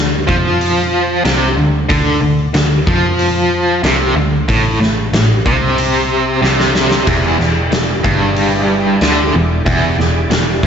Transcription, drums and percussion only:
0.29 kick
0.61 open hi-hat
1.25 snare, open hi-hat
1.90 kick, open hi-hat
2.54 snare, open hi-hat
2.87 kick
3.19 open hi-hat
3.84 snare, open hi-hat
4.49 kick, open hi-hat
4.82 snare
5.14 snare, open hi-hat
5.46 kick
5.78 open hi-hat
6.44 snare
6.60 snare
6.75 snare
6.91 snare
7.07 kick, open hi-hat, crash
7.40 snare
7.72 snare, open hi-hat
8.04 kick
8.36 open hi-hat
9.01 snare, open hi-hat
9.66 kick, open hi-hat
10.00 snare
10.31 snare, open hi-hat

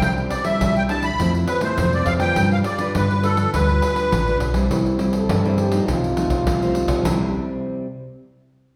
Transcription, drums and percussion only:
0.02 pandeiro
0.18 pandeiro
0.30 pandeiro
0.44 pandeiro
0.61 pandeiro
0.76 pandeiro
0.89 pandeiro
1.03 pandeiro
1.19 pandeiro
1.35 pandeiro
1.48 pandeiro
1.61 pandeiro
1.78 pandeiro
1.93 pandeiro
2.06 pandeiro
2.20 pandeiro
2.36 pandeiro
2.52 pandeiro
2.64 pandeiro
2.78 pandeiro
2.95 pandeiro
3.11 pandeiro
3.23 pandeiro
3.37 pandeiro
3.54 pandeiro
3.69 pandeiro
3.82 pandeiro
3.96 pandeiro
4.12 pandeiro
4.28 pandeiro
4.40 pandeiro
4.54 pandeiro
4.71 pandeiro
4.86 pandeiro
4.99 pandeiro
5.13 pandeiro
5.29 pandeiro
5.45 pandeiro
5.58 pandeiro
5.72 pandeiro
5.88 pandeiro
6.04 pandeiro
6.17 pandeiro
6.30 pandeiro
6.47 pandeiro
6.62 pandeiro
6.75 pandeiro
6.88 pandeiro
7.05 pandeiro

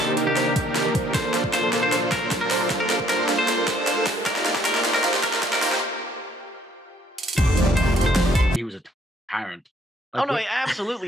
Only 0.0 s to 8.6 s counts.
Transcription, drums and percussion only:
0.17 closed hi-hat
0.37 snare, closed hi-hat
0.56 kick, closed hi-hat
0.75 snare, closed hi-hat
0.95 kick, closed hi-hat
1.14 kick, snare, closed hi-hat
1.34 snare, closed hi-hat
1.44 kick
1.53 snare, closed hi-hat
1.73 snare, closed hi-hat
1.92 snare, closed hi-hat
2.12 kick, snare, closed hi-hat
2.31 kick, snare, closed hi-hat
2.51 snare, open hi-hat
2.70 kick, snare, closed hi-hat
2.90 snare, closed hi-hat
3.00 kick
3.09 snare, closed hi-hat
3.29 snare, closed hi-hat
3.48 snare, closed hi-hat
3.68 kick, snare, closed hi-hat
3.87 snare, closed hi-hat
4.07 kick, snare, open hi-hat
4.26 kick, snare, closed hi-hat
4.36 snare
4.46 snare, closed hi-hat
4.56 kick, snare
4.65 snare, closed hi-hat
4.75 snare
4.85 snare, closed hi-hat
4.94 snare
5.04 snare, closed hi-hat
5.14 snare
5.23 kick, snare, closed hi-hat
5.33 snare
5.43 kick, snare, closed hi-hat
5.53 snare
5.62 snare, open hi-hat
5.72 snare
7.18 closed hi-hat
7.23 closed hi-hat
7.28 closed hi-hat
7.33 closed hi-hat
7.38 kick, closed hi-hat, crash
7.57 closed hi-hat
7.77 closed hi-hat
7.96 closed hi-hat
8.01 closed hi-hat
8.16 snare, closed hi-hat
8.35 kick, closed hi-hat

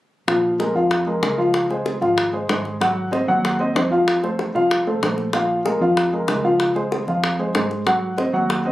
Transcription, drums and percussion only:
0.28 high bongo
0.60 high bongo
0.91 high bongo
1.23 high bongo, low bongo
1.54 high bongo
1.70 high bongo
1.86 high bongo
2.02 high bongo
2.18 high bongo
2.49 high bongo, low bongo
2.65 high bongo
2.81 high bongo
3.13 high bongo
3.45 high bongo
3.76 high bongo, low bongo
4.08 high bongo
4.24 high bongo
4.39 high bongo
4.56 high bongo
4.71 high bongo
5.03 high bongo, low bongo
5.18 high bongo
5.33 high bongo
5.66 high bongo
5.97 high bongo
6.28 high bongo, low bongo
6.60 high bongo
6.76 high bongo
6.92 high bongo
7.08 high bongo
7.24 high bongo
7.55 high bongo, low bongo
7.71 high bongo
7.87 high bongo
8.18 high bongo
8.50 high bongo

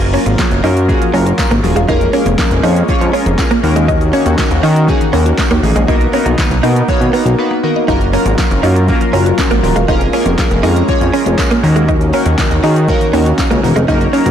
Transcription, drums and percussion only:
0.01 closed hi-hat, shaker
0.14 open hi-hat, shaker
0.26 closed hi-hat, shaker
0.39 kick, snare, clap, tambourine, shaker
0.51 closed hi-hat, shaker
0.64 open hi-hat, shaker
0.77 closed hi-hat, shaker
0.89 kick, shaker
1.02 closed hi-hat, shaker
1.14 open hi-hat, shaker
1.27 closed hi-hat, shaker
1.38 kick, snare, clap, tambourine, shaker
1.51 closed hi-hat, shaker
1.64 open hi-hat, shaker
1.76 closed hi-hat, shaker
1.89 kick, shaker
2.01 closed hi-hat, shaker
2.13 open hi-hat, shaker
2.26 closed hi-hat, shaker
2.38 kick, snare, clap, tambourine, shaker
2.51 closed hi-hat, shaker
2.64 open hi-hat, shaker
2.76 closed hi-hat, shaker
2.88 kick, shaker
3.01 closed hi-hat, shaker
3.14 open hi-hat, shaker
3.26 closed hi-hat, shaker
3.38 kick, snare, clap, tambourine, shaker
3.51 closed hi-hat, shaker
3.64 open hi-hat, shaker
3.76 closed hi-hat, shaker
3.89 kick, shaker
4.01 closed hi-hat, shaker
4.13 open hi-hat, shaker
4.26 closed hi-hat, shaker
4.38 kick, snare, clap, tambourine, shaker
4.51 closed hi-hat, shaker
4.63 open hi-hat, shaker
4.76 closed hi-hat, shaker
4.88 kick, shaker
5.01 closed hi-hat, shaker
5.13 open hi-hat, shaker
5.26 closed hi-hat, shaker
5.38 kick, snare, clap, tambourine, shaker
5.51 closed hi-hat, shaker
5.64 open hi-hat, shaker
5.76 closed hi-hat, shaker
5.88 kick, shaker
6.01 closed hi-hat, shaker
6.13 open hi-hat, shaker
6.26 closed hi-hat, shaker
6.38 kick, snare, clap, tambourine, shaker
6.51 closed hi-hat, shaker
6.63 open hi-hat, shaker
6.76 closed hi-hat, shaker
6.88 kick, shaker
7.01 closed hi-hat, shaker
7.14 open hi-hat, shaker
7.26 closed hi-hat, shaker
7.88 kick, shaker
8.01 closed hi-hat, shaker
8.13 open hi-hat, shaker
8.26 closed hi-hat, shaker
8.38 kick, snare, clap, tambourine, shaker
8.51 closed hi-hat, shaker
8.63 open hi-hat, shaker
8.76 closed hi-hat, shaker
8.88 kick, shaker
9.01 closed hi-hat, shaker
9.14 open hi-hat, shaker
9.26 closed hi-hat, shaker
9.38 kick, snare, clap, tambourine, shaker
9.51 closed hi-hat, shaker
9.64 open hi-hat, shaker
9.76 closed hi-hat, shaker
9.89 kick, shaker
10.01 closed hi-hat, shaker
10.13 open hi-hat, shaker
10.26 closed hi-hat, shaker
10.38 kick, snare, clap, tambourine, shaker
10.51 closed hi-hat, shaker
10.64 open hi-hat, shaker
10.76 closed hi-hat, shaker
10.88 kick, shaker
11.01 closed hi-hat, shaker
11.14 open hi-hat, shaker
11.26 closed hi-hat, shaker
11.38 kick, snare, clap, tambourine, shaker
11.51 closed hi-hat, shaker
11.64 open hi-hat, shaker
11.76 closed hi-hat, shaker
11.89 kick, shaker
12.01 closed hi-hat, shaker
12.13 open hi-hat, shaker
12.26 closed hi-hat, shaker
12.38 kick, snare, clap, tambourine, shaker
12.51 closed hi-hat, shaker
12.63 open hi-hat, shaker
12.76 closed hi-hat, shaker
12.88 kick, shaker
13.01 closed hi-hat, shaker
13.13 open hi-hat, shaker
13.26 closed hi-hat, shaker
13.38 kick, snare, clap, tambourine, shaker
13.51 closed hi-hat, shaker
13.64 open hi-hat, shaker
13.76 closed hi-hat, shaker
13.89 kick, shaker
14.01 closed hi-hat, shaker
14.13 open hi-hat, shaker
14.26 closed hi-hat, shaker

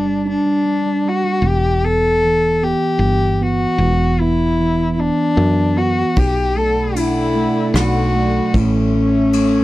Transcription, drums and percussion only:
6.16 kick, ride
6.96 ride
7.75 cross-stick, ride
8.54 kick, ride
9.33 ride

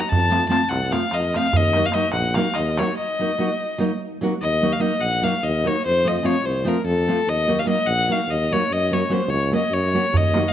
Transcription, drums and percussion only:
0.02 darbuka tek
0.12 darbuka dum
0.21 darbuka tek
0.32 darbuka tek
0.43 darbuka tek
0.52 darbuka tek
0.71 darbuka tek
0.81 darbuka tek
0.92 darbuka tek
1.03 darbuka tek
1.11 darbuka tek
1.34 darbuka tek
1.45 darbuka tek
1.53 darbuka dum
1.63 darbuka tek
1.73 darbuka tek
1.83 darbuka tek
1.92 darbuka tek
2.12 darbuka tek
2.24 darbuka tek
2.34 darbuka tek
2.44 darbuka tek
2.54 darbuka tek
2.77 darbuka tek
2.88 darbuka tek
10.14 darbuka dum
10.24 darbuka tek
10.34 darbuka tek
10.43 darbuka tek

